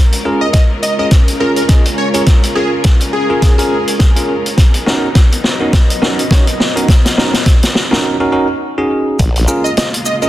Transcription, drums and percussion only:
0.12 closed hi-hat
0.53 kick, snare, closed hi-hat
0.83 closed hi-hat
1.11 kick, snare, closed hi-hat
1.28 closed hi-hat
1.56 closed hi-hat
1.69 kick, snare, closed hi-hat
1.85 closed hi-hat
2.14 closed hi-hat
2.26 kick, snare, closed hi-hat
2.43 closed hi-hat
2.84 kick, snare, closed hi-hat
3.00 closed hi-hat
3.42 kick, snare, closed hi-hat
3.59 closed hi-hat
3.88 closed hi-hat
3.99 kick, snare, closed hi-hat
4.16 closed hi-hat
4.46 closed hi-hat
4.58 kick, snare, closed hi-hat
4.74 closed hi-hat
4.87 snare
5.15 kick, snare, closed hi-hat
5.32 closed hi-hat
5.44 snare
5.73 kick, snare, closed hi-hat
5.90 closed hi-hat
6.02 snare
6.19 closed hi-hat
6.31 kick, snare, closed hi-hat
6.47 closed hi-hat
6.60 snare
6.77 closed hi-hat
6.88 kick, snare, closed hi-hat
7.05 snare, closed hi-hat
7.18 snare
7.34 snare, closed hi-hat
7.46 kick, snare, closed hi-hat
7.63 snare, closed hi-hat
7.75 snare
7.93 snare
9.19 kick, closed hi-hat, maracas
9.36 closed hi-hat
9.48 maracas
9.65 maracas
9.77 snare, closed hi-hat, maracas
9.94 closed hi-hat
10.05 maracas
10.22 maracas

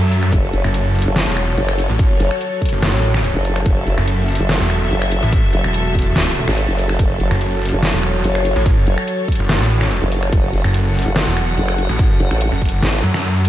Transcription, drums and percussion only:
0.12 closed hi-hat
0.23 finger snap, closed hi-hat
0.33 kick, closed hi-hat
0.53 closed hi-hat
0.64 finger snap
0.74 closed hi-hat
0.95 closed hi-hat
0.99 closed hi-hat
1.02 closed hi-hat
1.16 snare, closed hi-hat
1.37 finger snap, closed hi-hat
1.58 closed hi-hat
1.69 finger snap
1.78 closed hi-hat
1.89 closed hi-hat
1.99 kick, closed hi-hat
2.20 closed hi-hat
2.31 finger snap
2.41 closed hi-hat
2.62 kick, closed hi-hat
2.65 closed hi-hat
2.69 closed hi-hat
2.83 snare, closed hi-hat
3.03 closed hi-hat
3.14 finger snap, snare
3.24 closed hi-hat
3.45 closed hi-hat
3.56 finger snap, closed hi-hat
3.66 kick, closed hi-hat
3.87 closed hi-hat
3.98 finger snap
4.08 closed hi-hat
4.28 closed hi-hat
4.32 closed hi-hat
4.35 closed hi-hat
4.49 snare, closed hi-hat
4.70 finger snap, closed hi-hat
4.91 closed hi-hat
5.02 finger snap
5.12 closed hi-hat
5.23 closed hi-hat
5.32 kick, closed hi-hat
5.53 closed hi-hat
5.64 finger snap
5.74 closed hi-hat
5.95 kick, closed hi-hat
5.99 closed hi-hat
6.02 closed hi-hat
6.16 snare, closed hi-hat
6.37 closed hi-hat
6.48 finger snap, snare
6.58 closed hi-hat
6.78 closed hi-hat
6.89 finger snap, closed hi-hat
6.99 kick, closed hi-hat
7.20 closed hi-hat
7.31 finger snap
7.41 closed hi-hat
7.62 closed hi-hat
7.65 closed hi-hat
7.69 closed hi-hat
7.83 snare, closed hi-hat
8.03 finger snap, closed hi-hat
8.24 closed hi-hat
8.35 finger snap
8.45 closed hi-hat
8.56 closed hi-hat
8.66 kick, closed hi-hat
8.87 closed hi-hat
8.98 finger snap
9.08 closed hi-hat
9.28 kick, closed hi-hat
9.32 closed hi-hat
9.35 closed hi-hat
9.49 snare, closed hi-hat
9.70 closed hi-hat
9.81 finger snap, snare
9.91 closed hi-hat
10.12 closed hi-hat
10.23 finger snap, closed hi-hat
10.33 kick, closed hi-hat
10.53 closed hi-hat
10.64 finger snap
10.74 closed hi-hat
10.95 closed hi-hat
10.99 closed hi-hat
11.02 closed hi-hat
11.16 snare, closed hi-hat
11.37 finger snap, closed hi-hat
11.58 closed hi-hat
11.68 finger snap
11.78 closed hi-hat
11.89 closed hi-hat
11.99 kick, closed hi-hat
12.20 closed hi-hat
12.31 finger snap
12.41 closed hi-hat
12.62 kick, closed hi-hat
12.65 closed hi-hat
12.69 closed hi-hat
12.83 snare, closed hi-hat
13.03 closed hi-hat
13.14 finger snap, snare
13.24 closed hi-hat
13.45 closed hi-hat

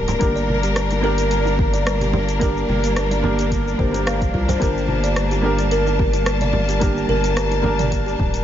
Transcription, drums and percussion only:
0.08 closed hi-hat, low conga, shaker
0.21 kick, closed hi-hat, shaker
0.37 shaker
0.49 high bongo, high conga
0.63 closed hi-hat, shaker
0.76 cross-stick, closed hi-hat, shaker
0.91 closed hi-hat, high bongo, shaker
1.18 closed hi-hat, shaker
1.31 closed hi-hat, shaker
1.45 high bongo, shaker
1.59 kick
1.73 closed hi-hat, high bongo, shaker
1.87 cross-stick, closed hi-hat, shaker
2.01 closed hi-hat, high conga, shaker
2.13 low conga
2.29 closed hi-hat, shaker
2.41 kick, closed hi-hat, shaker
2.57 shaker
2.69 high bongo, high conga
2.84 closed hi-hat, shaker
2.96 cross-stick, closed hi-hat, shaker
3.11 closed hi-hat, high bongo, shaker
3.24 low conga
3.39 closed hi-hat, shaker
3.52 kick, closed hi-hat, shaker
3.68 shaker
3.79 kick, high conga
3.94 closed hi-hat, shaker
4.07 cross-stick, closed hi-hat, shaker
4.21 kick, closed hi-hat, shaker
4.34 kick
4.49 closed hi-hat, low conga, shaker
4.62 kick, closed hi-hat, shaker
4.78 shaker
4.88 high bongo, high conga
5.04 closed hi-hat, shaker
5.16 cross-stick, closed hi-hat, shaker
5.31 closed hi-hat, high bongo, shaker
5.59 closed hi-hat, shaker
5.71 closed hi-hat, shaker
5.87 high bongo, shaker
5.99 kick
6.13 closed hi-hat, high bongo, shaker
6.26 cross-stick, closed hi-hat, shaker
6.41 closed hi-hat, high conga, shaker
6.53 low conga
6.69 closed hi-hat, shaker
6.82 kick, closed hi-hat, shaker
6.97 shaker
7.08 high bongo, high conga
7.24 closed hi-hat, shaker
7.37 cross-stick, closed hi-hat, shaker
7.51 closed hi-hat, high bongo, shaker
7.64 low conga
7.79 closed hi-hat, mid tom, shaker
7.92 kick, closed hi-hat, shaker
8.08 shaker
8.19 kick, high conga
8.34 closed hi-hat, shaker

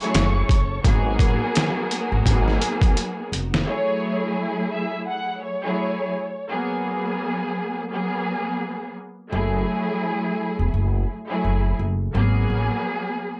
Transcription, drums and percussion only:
0.00 closed hi-hat
0.14 snare, closed hi-hat
0.49 kick, closed hi-hat
0.84 kick, closed hi-hat
1.19 kick, closed hi-hat
1.55 snare, closed hi-hat
1.91 closed hi-hat
2.26 kick, closed hi-hat
2.48 snare
2.62 closed hi-hat
2.82 kick, closed hi-hat
2.97 closed hi-hat
3.33 closed hi-hat
3.54 snare

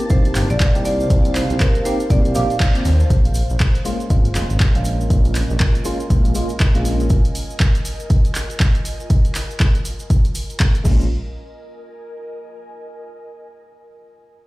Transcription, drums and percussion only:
0.00 closed hi-hat
0.10 kick, closed hi-hat, cabasa
0.25 closed hi-hat, cabasa
0.35 clap, open hi-hat, cabasa
0.50 closed hi-hat, cabasa
0.60 kick, clap, closed hi-hat, cabasa
0.75 closed hi-hat, cabasa
0.85 open hi-hat, cabasa
1.00 cabasa
1.10 kick, closed hi-hat, cabasa
1.25 closed hi-hat, cabasa
1.35 clap, open hi-hat, cabasa
1.50 closed hi-hat, cabasa
1.60 kick, clap, closed hi-hat, cabasa
1.75 closed hi-hat, cabasa
1.85 open hi-hat, cabasa
2.00 closed hi-hat, cabasa
2.10 kick, closed hi-hat, cabasa
2.25 closed hi-hat, cabasa
2.35 open hi-hat, cabasa
2.50 closed hi-hat, cabasa
2.60 kick, clap, closed hi-hat, cabasa
2.75 closed hi-hat, cabasa
2.85 open hi-hat, cabasa
3.00 closed hi-hat, cabasa
3.10 kick, closed hi-hat, cabasa
3.25 closed hi-hat, cabasa
3.34 open hi-hat, cabasa
3.50 cabasa
3.60 kick, clap, closed hi-hat, cabasa
3.75 closed hi-hat, cabasa
3.85 open hi-hat, cabasa
4.00 closed hi-hat, cabasa
4.10 kick, closed hi-hat, cabasa
4.25 closed hi-hat, cabasa
4.35 clap, open hi-hat, cabasa
4.50 closed hi-hat, cabasa
4.60 kick, clap, closed hi-hat, cabasa
4.75 closed hi-hat, cabasa
4.85 open hi-hat, cabasa
5.01 cabasa
5.10 kick, closed hi-hat, cabasa
5.25 closed hi-hat, cabasa
5.35 clap, open hi-hat, cabasa
5.50 cabasa
5.60 kick, clap, closed hi-hat, cabasa
5.75 closed hi-hat, cabasa
5.85 open hi-hat, cabasa
6.00 closed hi-hat, cabasa
6.10 kick, closed hi-hat, cabasa
6.25 closed hi-hat, cabasa
6.35 open hi-hat, cabasa
6.49 closed hi-hat, cabasa
6.60 kick, clap, closed hi-hat, cabasa
6.74 closed hi-hat, cabasa
6.85 open hi-hat, cabasa
7.00 closed hi-hat, cabasa
7.10 kick, closed hi-hat, cabasa
7.25 closed hi-hat, cabasa
7.35 open hi-hat, cabasa
7.50 cabasa
7.60 kick, clap, closed hi-hat, cabasa
7.75 closed hi-hat, cabasa
7.85 open hi-hat, cabasa
8.00 closed hi-hat, cabasa
8.10 kick, closed hi-hat, cabasa
8.25 closed hi-hat, cabasa
8.35 clap, open hi-hat, cabasa
8.50 closed hi-hat, cabasa
8.60 kick, clap, closed hi-hat, cabasa
8.75 closed hi-hat, cabasa
8.85 open hi-hat, cabasa
9.00 cabasa
9.10 kick, closed hi-hat, cabasa
9.25 closed hi-hat, cabasa
9.35 clap, open hi-hat, cabasa
9.51 cabasa
9.60 kick, clap, closed hi-hat, cabasa
9.75 closed hi-hat, cabasa
9.85 open hi-hat, cabasa
9.99 closed hi-hat, cabasa
10.10 kick, closed hi-hat, cabasa
10.25 closed hi-hat, cabasa
10.35 open hi-hat, cabasa
10.50 closed hi-hat, cabasa
10.60 kick, clap, closed hi-hat, cabasa
10.75 closed hi-hat, cabasa
10.85 kick, crash, cabasa
11.01 cabasa

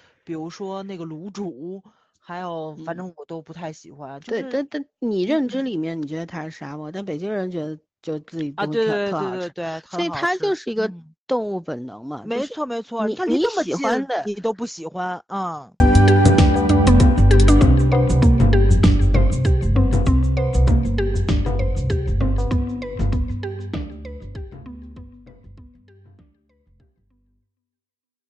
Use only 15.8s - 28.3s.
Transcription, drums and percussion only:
15.95 closed hi-hat, cabasa
16.08 closed hi-hat
16.25 closed hi-hat, tabla ge, low conga, cabasa
16.38 kick, snare, closed hi-hat, cabasa
16.55 tabla na, cabasa
16.69 closed hi-hat, tabla na, tabla ge
16.87 closed hi-hat, cabasa
17.00 kick, closed hi-hat, low conga, cabasa
17.18 cabasa
17.31 closed hi-hat
17.40 closed hi-hat
17.48 closed hi-hat, tabla na, cabasa
17.61 kick, low conga, cabasa
17.79 cabasa
17.92 tabla na, tabla tin
18.10 tabla na, cabasa
18.23 kick, cabasa
18.40 low conga, cabasa
18.71 tabla ge, cabasa
18.84 kick, snare, tabla tin, cabasa
19.01 tabla ge, cabasa
19.14 low conga
19.32 cabasa
19.45 kick, cabasa
19.62 cabasa
19.75 tabla na, tabla ge
19.93 tabla tin, low conga, cabasa
20.06 kick, cabasa
20.24 cabasa
20.37 tabla na, tabla tin
20.54 tabla na, cabasa
20.67 kick, low conga, cabasa
20.85 cabasa
21.15 tabla ge, cabasa
21.29 kick, snare, cabasa
21.46 tabla na, low conga, cabasa
21.60 tabla ge
21.77 cabasa
21.90 kick, cabasa
22.08 cabasa
22.20 low conga
22.38 tabla na, cabasa
22.51 kick, cabasa
22.69 cabasa
23.00 low conga, cabasa
23.13 kick, cabasa
23.30 cabasa
23.60 cabasa
23.74 kick, snare, low conga, cabasa
23.91 cabasa
24.22 cabasa
24.35 kick, cabasa
24.52 low conga, cabasa
24.83 cabasa
24.96 kick, cabasa
25.13 cabasa
25.26 low conga
25.44 cabasa
25.58 kick, cabasa
25.75 cabasa
26.06 low conga, cabasa
26.19 kick, snare
26.67 cabasa
26.80 kick, low conga, cabasa

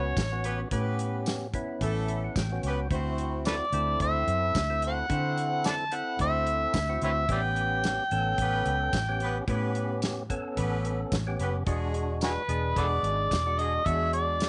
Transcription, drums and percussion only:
0.17 kick, snare, closed hi-hat, tambourine
0.44 closed hi-hat
0.71 kick, closed hi-hat
0.99 closed hi-hat
1.26 snare, closed hi-hat, tambourine
1.54 kick, closed hi-hat
1.81 kick, closed hi-hat
2.08 closed hi-hat
2.36 kick, snare, closed hi-hat, tambourine
2.63 closed hi-hat
2.91 kick, closed hi-hat
3.18 closed hi-hat
3.45 snare, closed hi-hat, tambourine
3.73 closed hi-hat
4.00 kick, closed hi-hat
4.28 closed hi-hat
4.55 kick, snare, closed hi-hat, tambourine
4.82 closed hi-hat
5.10 kick, closed hi-hat
5.38 closed hi-hat
5.64 snare, closed hi-hat, tambourine
5.92 closed hi-hat
6.19 kick, closed hi-hat
6.46 closed hi-hat
6.74 kick, snare, closed hi-hat, tambourine
7.02 closed hi-hat
7.29 kick, closed hi-hat
7.56 closed hi-hat
7.84 snare, closed hi-hat, tambourine
8.11 closed hi-hat
8.38 kick, closed hi-hat
8.66 closed hi-hat
8.93 kick, snare, closed hi-hat, tambourine
9.20 closed hi-hat
9.48 kick, closed hi-hat
9.75 closed hi-hat
10.02 snare, closed hi-hat, tambourine
10.30 kick, closed hi-hat
10.57 kick, closed hi-hat
10.85 closed hi-hat
11.12 kick, snare, closed hi-hat, tambourine
11.39 closed hi-hat
11.67 kick, closed hi-hat
11.94 closed hi-hat
12.21 snare, closed hi-hat, tambourine
12.49 closed hi-hat
12.76 kick, closed hi-hat
13.04 closed hi-hat
13.31 kick, snare, closed hi-hat, tambourine
13.59 closed hi-hat
13.86 kick, closed hi-hat
14.13 closed hi-hat
14.40 snare, closed hi-hat, tambourine

